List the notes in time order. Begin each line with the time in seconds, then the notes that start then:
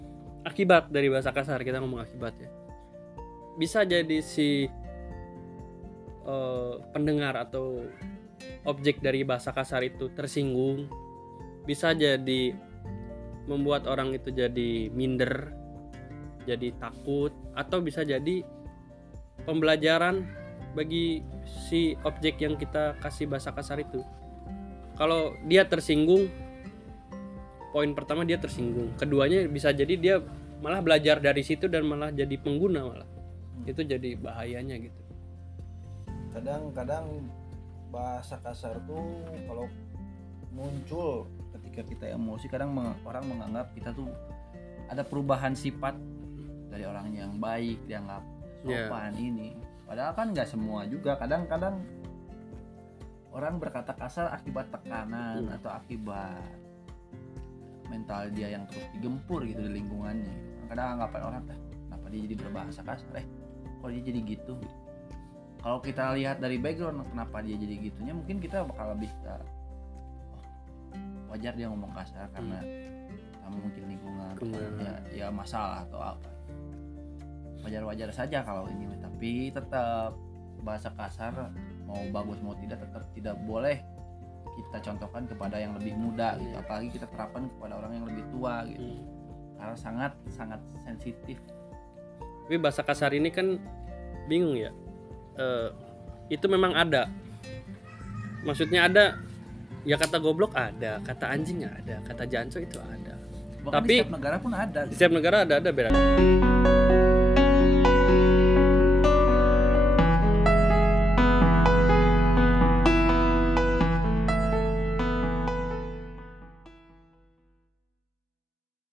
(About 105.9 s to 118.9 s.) Already playing: F#1 F#3 C#4 F#4 C#5
105.94 C#5
106.17 F#1 F#3
106.42 B3
106.65 C#5
106.90 F#4
107.36 C#4
107.60 F#3
107.85 B4
108.08 F#3
108.56 C#4
108.80 F#3
109.04 D4
109.28 B3
109.75 D4
109.99 F#1 E3
110.22 G#3
110.46 E5
110.70 G#4
111.18 B3
111.42 E3
111.66 B4
111.89 G#4
112.37 B3
112.61 E3
112.86 E4
113.09 B3
113.57 B4
113.80 F#1 E3
114.04 A3
114.28 E5
114.53 A4
114.99 B3
115.23 E3
115.48 B4
115.71 A4
116.18 B3
116.42 E3
116.66 E4
116.90 E3
117.13 B4
117.38 B3